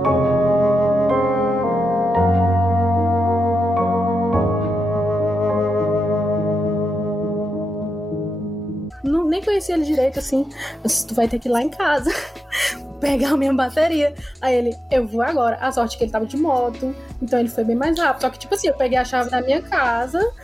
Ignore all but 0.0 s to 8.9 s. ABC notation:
X:1
M:4/4
L:1/16
Q:1/4=53
K:Abmix
V:1 name="Bassoon"
A,4 C2 B,8- B,2 | A,12- A,2 z2 |]
V:2 name="Grand piano"
[dad']4 [cc']4 [Bgb]6 [dd']2 | [dad']4 [cac']8 z4 |]
V:3 name="Grand piano" clef=bass
[F,,,F,,] F, A, D A A, F, A, G,, G, B, E G B, G, B, | [A,,,A,,] E, A, E A, E, A, E, A,, A, E, E A, E, A, E, |]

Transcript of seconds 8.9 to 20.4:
Não, nem conhecia ele direito assim. Eu disse, tu vai ter que ir lá em casa pegar a minha bateria. Aí ele, eu vou agora. A sorte é que ele tava de moto, então ele foi bem mais rápido. Só que, tipo assim, eu peguei a chave da minha casa,